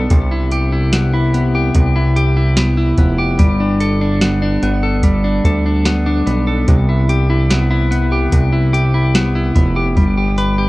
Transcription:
Already playing: clean electric guitar G3 B3 D4 A4
0.10 analog synth bass C2, clean electric guitar C3, kick, closed hi-hat
0.31 clean electric guitar E4
0.51 clean electric guitar G4, closed hi-hat
0.72 clean electric guitar E4
0.93 clean electric guitar B3, snare, closed hi-hat
1.13 clean electric guitar E4
1.34 clean electric guitar B3, closed hi-hat
1.55 clean electric guitar G4
1.74 analog synth bass C2, clean electric guitar C3, kick, closed hi-hat
1.96 clean electric guitar E4
2.16 clean electric guitar G4, closed hi-hat
2.37 clean electric guitar E4
2.57 clean electric guitar B3, snare, closed hi-hat
2.77 clean electric guitar E4
2.98 analog synth bass F1, clean electric guitar B3, kick, closed hi-hat
3.18 clean electric guitar G4
3.39 analog synth bass G1, clean electric guitar G3, kick, closed hi-hat
3.60 clean electric guitar D4
3.80 clean electric guitar A4, closed hi-hat
4.01 clean electric guitar D4
4.21 clean electric guitar B3, snare, closed hi-hat
4.42 clean electric guitar D4
4.62 analog synth bass G1, clean electric guitar B3, closed hi-hat
4.83 clean electric guitar A4
5.03 clean electric guitar G3, kick, closed hi-hat
5.24 clean electric guitar D4
5.45 analog synth bass D2, clean electric guitar A4, kick, closed hi-hat
5.66 clean electric guitar D4
5.86 clean electric guitar B3, snare, closed hi-hat
6.06 clean electric guitar D4
6.26 analog synth bass B1, clean electric guitar B3, closed hi-hat
6.47 clean electric guitar A4
6.68 analog synth bass C2, clean electric guitar C3, kick, closed hi-hat
6.89 clean electric guitar E4
7.09 clean electric guitar G4, closed hi-hat
7.30 clean electric guitar E4
7.50 clean electric guitar B3, snare, closed hi-hat
7.71 clean electric guitar E4
7.91 clean electric guitar B3, closed hi-hat
8.12 clean electric guitar G4
8.32 analog synth bass C2, clean electric guitar C3, kick, closed hi-hat
8.52 clean electric guitar E4
8.73 clean electric guitar G4, closed hi-hat
8.94 clean electric guitar E4
9.15 clean electric guitar B3, snare, closed hi-hat
9.35 clean electric guitar E4
9.55 analog synth bass F1, clean electric guitar B3, kick, closed hi-hat
9.76 clean electric guitar G4
9.97 analog synth bass G1, clean electric guitar G3, kick, closed hi-hat
10.17 clean electric guitar G4
10.38 clean electric guitar B4, closed hi-hat
10.58 clean electric guitar G4

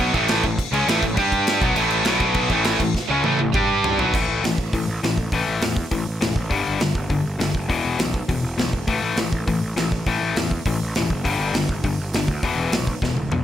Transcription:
Already playing: picked electric bass B1, overdriven electric guitar B2 F#3 B3
0.14 picked electric bass A1, overdriven electric guitar A2 E3 A3, kick, crash
0.28 snare, crash
0.43 picked electric bass A1, overdriven electric guitar A2 E3, kick, crash
0.59 kick, crash
0.72 picked electric bass C#2, overdriven electric guitar C#3 G#3 C#4, crash
0.87 picked electric bass A1, overdriven electric guitar A2 E3 A3, snare, crash
1.02 picked electric bass A1, overdriven electric guitar A2 E3, kick, crash
1.17 picked electric bass G2, overdriven electric guitar G3 D4 G4, kick, crash
1.32 kick, crash
1.47 snare, crash
1.61 picked electric bass B1, overdriven electric guitar B2 F#3 B3, kick, crash
1.76 picked electric bass A1, overdriven electric guitar A2 E3 A3, crash
1.91 crash
2.05 picked electric bass B1, overdriven electric guitar B2 F#3 B3, snare, crash
2.20 kick, crash
2.34 kick, crash
2.50 picked electric bass A1, overdriven electric guitar A2 E3 A3, kick, crash
2.64 snare, crash
2.79 picked electric bass A1, overdriven electric guitar A2 E3, kick, crash
2.94 kick, snare
3.09 picked electric bass C#2, overdriven electric guitar C#3 G#3 C#4
3.24 picked electric bass A1, overdriven electric guitar A2 E3 A3, high tom
3.39 picked electric bass A1, overdriven electric guitar A2 E3, high tom
3.54 picked electric bass G2, overdriven electric guitar G3 D4 G4, kick, mid tom
3.84 floor tom
3.99 picked electric bass B1, overdriven electric guitar B2 F#3 B3, floor tom
4.13 picked electric bass A1, overdriven electric guitar A2 E3 A3, kick, crash
4.29 picked electric bass A1
4.42 picked electric bass A1, overdriven electric guitar A2 E3, snare, open hi-hat
4.58 picked electric bass A1, kick
4.72 picked electric bass A1, overdriven electric guitar A2 E3, kick, open hi-hat
4.88 picked electric bass A1
5.03 picked electric bass A1, overdriven electric guitar A2 E3, snare, open hi-hat
5.18 picked electric bass A1, kick
5.32 picked electric bass A1, overdriven electric guitar A2 E3 A3, kick, open hi-hat
5.47 picked electric bass A1
5.61 picked electric bass E2, overdriven electric guitar A2 E3, snare, open hi-hat
5.77 kick
5.91 picked electric bass A1, overdriven electric guitar A2 E3, kick, open hi-hat
6.07 picked electric bass A1
6.21 picked electric bass E1, overdriven electric guitar A2 E3, snare, open hi-hat
6.36 picked electric bass A1, kick
6.50 picked electric bass G1, overdriven electric guitar G2 D3 G3, kick, open hi-hat
6.68 picked electric bass G1
6.79 picked electric bass G1, overdriven electric guitar G2 D3, snare, open hi-hat
6.95 picked electric bass G1, kick
7.10 picked electric bass G1, overdriven electric guitar G2 D3, kick, open hi-hat
7.25 picked electric bass G1
7.39 picked electric bass G1, overdriven electric guitar G2 D3, snare, open hi-hat
7.54 picked electric bass F#1, kick
7.69 picked electric bass E1, overdriven electric guitar E2 B2 E3, kick, open hi-hat
7.85 picked electric bass E1
7.99 picked electric bass B1, overdriven electric guitar E2 B2, snare, open hi-hat
8.14 kick
8.29 picked electric bass E1, overdriven electric guitar E2 B2, kick, open hi-hat
8.43 picked electric bass E1
8.58 picked electric bass B1, overdriven electric guitar E2 B2, snare, open hi-hat
8.73 picked electric bass E1, kick
8.87 picked electric bass A1, overdriven electric guitar A2 E3 A3, kick, open hi-hat
9.02 picked electric bass A1
9.16 picked electric bass A1, overdriven electric guitar A2 E3, snare, open hi-hat
9.32 picked electric bass A1, kick
9.47 picked electric bass A1, overdriven electric guitar A2 E3, kick, open hi-hat
9.61 picked electric bass A1
9.76 picked electric bass A1, overdriven electric guitar A2 E3, snare, open hi-hat
9.91 picked electric bass A1, kick
10.06 picked electric bass A1, overdriven electric guitar A2 E3 A3, kick, open hi-hat
10.21 picked electric bass A1
10.36 picked electric bass E2, overdriven electric guitar A2 E3, snare, open hi-hat
10.51 kick
10.66 picked electric bass A1, overdriven electric guitar A2 E3, kick, open hi-hat
10.82 picked electric bass A1
10.95 picked electric bass E1, overdriven electric guitar A2 E3, snare, open hi-hat
11.10 picked electric bass F#1, kick
11.24 picked electric bass G1, overdriven electric guitar G2 D3 G3, kick, open hi-hat
11.39 picked electric bass G1
11.53 picked electric bass G1, overdriven electric guitar G2 D3, snare, open hi-hat
11.69 picked electric bass G1, kick
11.84 picked electric bass G1, overdriven electric guitar G2 D3, kick, open hi-hat
11.99 picked electric bass G1
12.13 picked electric bass G1, overdriven electric guitar G2 D3, snare, open hi-hat
12.28 picked electric bass D2, kick
12.43 picked electric bass E1, overdriven electric guitar E2 B2 E3, kick, open hi-hat
12.56 picked electric bass E1
12.71 picked electric bass B1, overdriven electric guitar E2 B2, snare, open hi-hat
12.87 kick
13.02 picked electric bass E1, overdriven electric guitar E2 B2, kick, snare
13.14 picked electric bass E1, high tom
13.29 picked electric bass B1, overdriven electric guitar E2 B2, mid tom

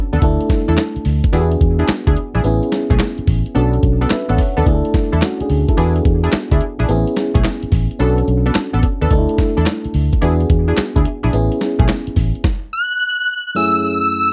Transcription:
Already playing: fm electric piano C#4 D4 F#4 A4
0.13 fingered electric bass D#2, analog polysynth B3 D4 A4, closed hi-hat
0.22 fingered electric bass D2, fm electric piano A3 D4 E4 A4, kick, closed hi-hat
0.41 closed hi-hat
0.50 kick, snare, closed hi-hat
0.68 fingered electric bass E2, analog polysynth D4 E4 A4, closed hi-hat
0.77 snare, clap, closed hi-hat
0.96 muted fingered electric bass stroke, closed hi-hat
1.05 fingered electric bass D2, open hi-hat
1.24 kick, closed hi-hat
1.33 fingered electric bass E2, fm electric piano B3 D4 F#4 G4, analog polysynth D4 E4 G#4, closed hi-hat
1.41 fm electric piano G#4
1.52 closed hi-hat
1.61 fingered electric bass E2, kick, closed hi-hat
1.79 analog polysynth D4 E4 G#4, closed hi-hat
1.88 muted fingered electric bass stroke, snare, clap, closed hi-hat
2.07 fingered electric bass D2, analog polysynth D4 E4 G#4, kick, closed hi-hat
2.17 closed hi-hat
2.35 fingered electric bass A#1, analog polysynth D4 E4 G#4, closed hi-hat
2.44 fingered electric bass A1, fm electric piano B3 C#4 E4 G#4, closed hi-hat
2.63 closed hi-hat
2.72 snare, closed hi-hat
2.90 fingered electric bass B1, analog polysynth A3 C#4 G#4, kick, closed hi-hat
2.99 snare, clap, closed hi-hat
3.18 muted fingered electric bass stroke, closed hi-hat
3.27 fingered electric bass A1, kick, open hi-hat
3.46 closed hi-hat
3.55 fingered electric bass B1, analog polysynth B3 D4 A4, fm electric piano C#4 D4 F#4 A4, closed hi-hat
3.73 closed hi-hat
3.83 fingered electric bass B1, kick, closed hi-hat
4.01 analog polysynth B3 D4 A4, closed hi-hat
4.10 fm electric piano B4 E5, muted fingered electric bass stroke, snare, clap, closed hi-hat
4.29 fingered electric bass A1, analog polysynth B3 D4 A4, fm electric piano C#5 F#5, closed hi-hat
4.38 kick, open hi-hat
4.57 fingered electric bass D#2, analog polysynth B3 D4 A4, fm electric piano A4 D5, closed hi-hat
4.66 fingered electric bass D2, fm electric piano A3 D4 E4 G#4, kick, closed hi-hat
4.75 fm electric piano A4
4.85 closed hi-hat
4.94 kick, snare, closed hi-hat
5.12 fingered electric bass E2, analog polysynth D4 E4 A4, closed hi-hat
5.22 fm electric piano C#4 F#4, snare, clap, closed hi-hat
5.40 fm electric piano D4 G#4, muted fingered electric bass stroke, closed hi-hat
5.50 fingered electric bass D2, open hi-hat
5.68 fm electric piano E4 A4, kick, closed hi-hat
5.77 fingered electric bass E2, fm electric piano B3 D4 F#4 G#4, analog polysynth D4 E4 G#4, closed hi-hat
5.96 closed hi-hat
6.05 fingered electric bass E2, kick, closed hi-hat
6.24 analog polysynth D4 E4 G#4, closed hi-hat
6.32 muted fingered electric bass stroke, snare, clap, closed hi-hat
6.51 fingered electric bass D2, analog polysynth D4 E4 G#4, kick, closed hi-hat
6.61 closed hi-hat
6.79 fingered electric bass A#1, analog polysynth D4 E4 G#4, closed hi-hat
6.88 fingered electric bass A1, fm electric piano B3 C4 E4 G#4, closed hi-hat
6.96 fm electric piano C#4
7.07 closed hi-hat
7.16 snare, closed hi-hat
7.34 fingered electric bass B1, analog polysynth A3 C#4 G#4, kick, closed hi-hat
7.44 snare, clap, closed hi-hat
7.63 muted fingered electric bass stroke, closed hi-hat
7.72 fingered electric bass A1, kick, open hi-hat
7.91 closed hi-hat
7.99 fingered electric bass B1, analog polysynth B3 D4 A4, fm electric piano C#4 D4 F#4 A4, closed hi-hat
8.18 closed hi-hat
8.28 fingered electric bass B1, closed hi-hat
8.46 analog polysynth B3 D4 A4, closed hi-hat
8.55 muted fingered electric bass stroke, snare, clap, closed hi-hat
8.73 fingered electric bass A1, analog polysynth B3 D4 A4, closed hi-hat
8.83 kick, closed hi-hat
9.01 fingered electric bass D#2, analog polysynth B3 D4 A4, closed hi-hat
9.11 fingered electric bass D2, fm electric piano A3 D4 D#4 A4, kick, closed hi-hat
9.19 fm electric piano E4
9.29 closed hi-hat
9.38 kick, snare, closed hi-hat
9.57 fingered electric bass E2, analog polysynth D4 E4 A4, closed hi-hat
9.66 snare, clap, closed hi-hat
9.85 muted fingered electric bass stroke, closed hi-hat
9.94 fingered electric bass D2, open hi-hat
10.13 kick, closed hi-hat
10.21 fingered electric bass E2, fm electric piano B3 D4 F#4 G#4, analog polysynth D4 E4 G#4, closed hi-hat
10.40 closed hi-hat
10.50 fingered electric bass E2, kick, closed hi-hat
10.68 analog polysynth D4 E4 G#4, closed hi-hat
10.77 muted fingered electric bass stroke, snare, clap, closed hi-hat
10.96 fingered electric bass D2, analog polysynth D4 E4 G#4, kick, closed hi-hat
11.05 closed hi-hat
11.23 fingered electric bass A#1, analog polysynth D4 E4 G#4, closed hi-hat
11.33 fingered electric bass A1, fm electric piano B3 C#4 E4 G#4, closed hi-hat
11.52 closed hi-hat
11.61 snare, closed hi-hat
11.79 fingered electric bass B1, analog polysynth A3 C#4 G#4, kick, closed hi-hat
11.88 snare, clap, closed hi-hat
12.07 muted fingered electric bass stroke, closed hi-hat
12.16 fingered electric bass A1, kick, open hi-hat
12.35 closed hi-hat
12.44 kick, snare
12.73 analog synth lead F#6
13.55 fm electric piano F#2 A3 C#4 E4 G#4, analog synth lead E6
13.84 analog synth lead E6

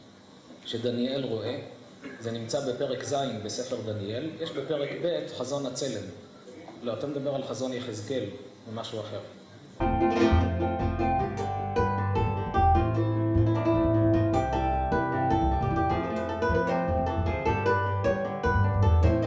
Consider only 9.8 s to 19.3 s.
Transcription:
9.80 nylon-string guitar A3 C4 F4
9.91 upright bass F2
10.00 nylon-string guitar A3 C4 F4, muted nylon-string guitar stroke
10.10 nylon-string guitar F3 A3 C4 F4
10.15 nylon-string guitar C3 F3 A3 C4 F4
10.20 nylon-string guitar F3 A3 C4 F4
10.31 upright bass F2
10.40 nylon-string guitar C3 F3 A3 C4 F4, muted nylon-string guitar stroke
10.59 nylon-string guitar A3 C4 F4
10.79 upright bass F1, nylon-string guitar F3 A3 C4 F4, muted nylon-string guitar stroke
10.99 nylon-string guitar A3 C4 F4
11.18 upright bass G1, nylon-string guitar G2 B2 D3 G3 B3 G4
11.37 nylon-string guitar D3 G3 B3 G4 A4
11.58 nylon-string guitar D3 G3 B3 G4
11.76 upright bass G2, nylon-string guitar G3 B3 G4 B4
11.97 nylon-string guitar D3, muted nylon-string guitar stroke
12.15 upright bass G1, nylon-string guitar G3 B3 G4 A4
12.27 upright bass G1
12.36 nylon-string guitar D3 G3 B3 G4
12.46 upright bass G1
12.54 upright bass E1, nylon-string guitar G4
12.75 upright bass A1, nylon-string guitar A2 E3 A3 C4 E4 F4
12.94 nylon-string guitar E3 A3 C4 E4
13.14 nylon-string guitar E3 A3 C4 E4
13.34 upright bass A2, nylon-string guitar A3 C4 E4 F4
13.46 nylon-string guitar E4
13.54 nylon-string guitar E2 D4, muted nylon-string guitar stroke
13.65 nylon-string guitar E4
13.74 upright bass A1, nylon-string guitar A3 C4 E4
13.84 upright bass A1
13.93 nylon-string guitar A2 A3 C4 E4
14.03 upright bass A1
14.13 upright bass G#1, nylon-string guitar B2 F4
14.33 upright bass C2, nylon-string guitar C3 E3 G3 D4 E4 G4
14.52 nylon-string guitar G3 D4 E4 A4
14.72 muted nylon-string guitar stroke
14.92 upright bass C3, nylon-string guitar G3 D4 E4 B4
15.12 nylon-string guitar G2 C3 E3 G3 D4 E4
15.30 upright bass C2, nylon-string guitar G3 D4 E4 A4
15.41 upright bass C2
15.51 nylon-string guitar G3, muted nylon-string guitar stroke
15.61 upright bass C2, nylon-string guitar G4
15.70 upright bass E2, nylon-string guitar G3 D4 E4
15.76 nylon-string guitar G4
15.89 upright bass F2, nylon-string guitar C3 F3 A3 C4 F4 G#4
16.03 nylon-string guitar A4
16.09 nylon-string guitar A3 C4 F4
16.16 nylon-string guitar B4
16.29 nylon-string guitar A4, muted nylon-string guitar stroke
16.42 nylon-string guitar B4
16.48 upright bass F3, nylon-string guitar A3 C4 F4
16.55 nylon-string guitar B4
16.67 nylon-string guitar C3 F3 A3 C4 F4 C5
16.87 upright bass F2, nylon-string guitar A3 C4 F4
16.97 upright bass F2
17.06 nylon-string guitar E3 A4, muted nylon-string guitar stroke
17.17 upright bass F2
17.26 upright bass D2, nylon-string guitar F3 A3 C4 F4 G#4
17.45 upright bass G2, nylon-string guitar B2 D3 G3 B3 G4 A4
17.66 nylon-string guitar G3 B3 D4 G4 B4
17.86 nylon-string guitar G3 B3 G4
18.04 nylon-string guitar D3 G3 B3 G4 C#5, upright bass G3
18.25 nylon-string guitar D3, muted nylon-string guitar stroke
18.43 upright bass G2, nylon-string guitar G3 B3 G4 B4
18.54 upright bass G2
18.64 nylon-string guitar D4
18.74 upright bass G2
18.82 upright bass E2, nylon-string guitar G3 B3 G4 A4
19.02 upright bass A2, nylon-string guitar A2 E3 A3 C4 E4 C5
19.22 nylon-string guitar C4 E4 D5

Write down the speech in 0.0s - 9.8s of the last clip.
שדניאל רואה. זה נמצא בפרק ז' בספר דניאל. יש בפרק ב' חזון הצלם. לא, אתה מדבר על חזון יחזקאל, ומשהו אחר.